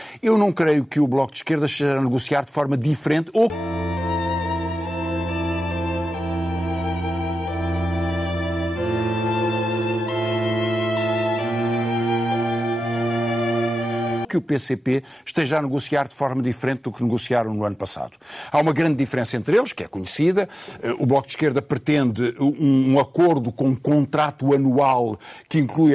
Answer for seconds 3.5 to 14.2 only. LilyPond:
<<
  \new Staff \with { instrumentName = "Violin" } { \time 12/8 \key f \major \tempo 4. = 46 bes''4. a''4. g''2~ g''8 r8 | a''4. c'''4 a''8 g''4. f''4 g''8 | }
  \new Staff \with { instrumentName = "Violin" } { \time 12/8 \key f \major d''8 c''8 bes'8 c''8 d''8 c''8 bes'4. d''4. | c''4. e''4. d''8 bes'8 d''2 | }
  \new Staff \with { instrumentName = "Viola" } { \time 12/8 \key f \major e'8 e'8 e'8 e'8 e'8 e'8 e'8 e'8 e'8 e'8 e'8 e'8 | f'8 f'8 f'8 f'8 f'8 f'8 f'8 f'8 f'8 f'8 f'8 f'8 | }
  \new Staff \with { instrumentName = "Cello" } { \clef bass \time 12/8 \key f \major f,4. f,4. f,4. f,4. | a,4. a,4. bes,4. bes,4. | }
>>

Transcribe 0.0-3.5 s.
Eu não creio que o Bloco de Esquerda esteja a negociar de forma diferente ou